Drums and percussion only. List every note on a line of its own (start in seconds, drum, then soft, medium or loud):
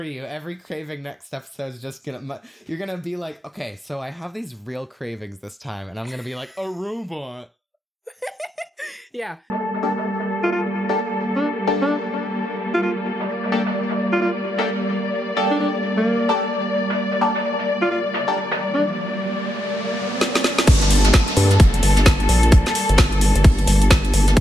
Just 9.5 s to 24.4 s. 9.51 snare soft
9.60 closed hi-hat medium
9.74 snare soft
9.83 closed hi-hat medium
9.98 snare soft
10.06 closed hi-hat medium
10.20 snare soft
10.29 closed hi-hat medium
10.44 snare soft
10.52 closed hi-hat medium
10.75 closed hi-hat medium
10.90 snare soft
10.98 closed hi-hat medium
11.21 closed hi-hat medium
11.44 closed hi-hat medium
11.68 closed hi-hat medium
11.90 closed hi-hat medium
12.13 closed hi-hat medium
12.36 open hi-hat medium
12.60 closed hi-hat medium
12.83 closed hi-hat medium
13.06 closed hi-hat medium
13.20 snare soft
13.29 closed hi-hat medium
13.44 snare soft
13.52 closed hi-hat medium
13.66 snare medium
13.75 closed hi-hat medium
13.89 snare soft
13.98 closed hi-hat medium
14.12 snare soft
14.21 closed hi-hat medium
14.44 closed hi-hat medium
14.58 snare soft
14.68 closed hi-hat medium
14.90 closed hi-hat medium
15.14 closed hi-hat medium
15.36 closed hi-hat medium
15.61 closed hi-hat medium
15.83 closed hi-hat medium
16.06 open hi-hat medium
16.29 closed hi-hat medium
16.44 closed hi-hat soft
16.52 closed hi-hat medium
16.75 closed hi-hat medium
16.90 snare medium
16.98 closed hi-hat medium
17.12 snare soft
17.21 closed hi-hat medium
17.35 snare medium
17.45 closed hi-hat medium
17.59 snare soft
17.68 closed hi-hat medium
17.81 snare soft
17.91 closed hi-hat medium
18.14 snare medium
18.14 closed hi-hat medium
18.37 closed hi-hat medium
18.51 snare loud
18.51 closed hi-hat medium
18.74 closed hi-hat medium
20.21 snare medium
20.35 snare medium
20.44 snare medium
20.58 snare medium
20.67 kick loud
20.67 closed hi-hat medium
20.67 crash loud
20.82 snare soft
20.82 closed hi-hat soft
20.90 closed hi-hat medium
20.90 open hi-hat loud
21.04 snare medium
21.04 closed hi-hat medium
21.14 kick loud
21.14 snare loud
21.14 closed hi-hat medium
21.28 snare soft
21.28 closed hi-hat soft
21.37 closed hi-hat medium
21.37 open hi-hat loud
21.51 snare soft
21.51 closed hi-hat medium
21.60 kick loud
21.60 closed hi-hat loud
21.60 closed hi-hat medium
21.74 closed hi-hat soft
21.82 closed hi-hat medium
21.82 open hi-hat loud
21.96 snare soft
21.96 closed hi-hat medium
22.06 kick loud
22.06 snare loud
22.06 closed hi-hat medium
22.20 closed hi-hat soft
22.29 closed hi-hat medium
22.29 open hi-hat loud
22.43 closed hi-hat medium
22.51 kick loud
22.51 closed hi-hat medium
22.66 snare soft
22.66 closed hi-hat soft
22.75 closed hi-hat medium
22.75 open hi-hat loud
22.89 closed hi-hat medium
22.98 kick loud
22.98 snare loud
22.98 closed hi-hat medium
23.12 closed hi-hat soft
23.21 closed hi-hat medium
23.21 open hi-hat loud
23.35 closed hi-hat medium
23.44 kick loud
23.44 closed hi-hat medium
23.44 open hi-hat medium
23.59 closed hi-hat soft
23.67 closed hi-hat medium
23.67 open hi-hat loud
23.82 closed hi-hat medium
23.82 closed hi-hat soft
23.90 kick loud
23.90 snare loud
23.90 closed hi-hat loud
23.90 closed hi-hat medium
24.05 closed hi-hat soft
24.13 closed hi-hat medium
24.13 open hi-hat loud
24.28 snare medium
24.28 closed hi-hat medium
24.37 kick loud
24.37 closed hi-hat medium
24.37 closed hi-hat loud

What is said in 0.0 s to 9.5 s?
you, every craving next episode is just gonna. You're gonna be like, okay, so I have these real cravings this time, and I'm gonna be like a robot. yeah,